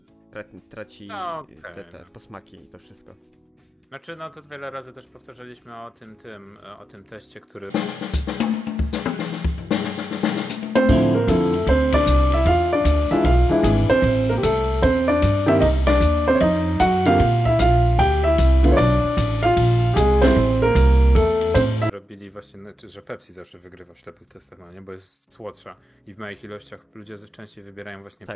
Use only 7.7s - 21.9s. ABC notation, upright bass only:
X:1
M:4/4
L:1/8
Q:"Swing" 1/4=152
K:Dm
V:1 name="Upright bass" clef=bass
z8 | z8 | A,,2 F,,2 D,,2 C,,2 | E,,2 D,, z =B,,, z ^G,,, z |
A,,,2 C,,2 E,,2 G,,2 | C,,2 _E,,2 F,,2 _G,,2 | B,,2 B,,,2 D,,2 C,,2 | =B,,, z A,,,2 _B,,,2 C,,2 |
A,,,2 C,,2 E,,2 A,,2 |]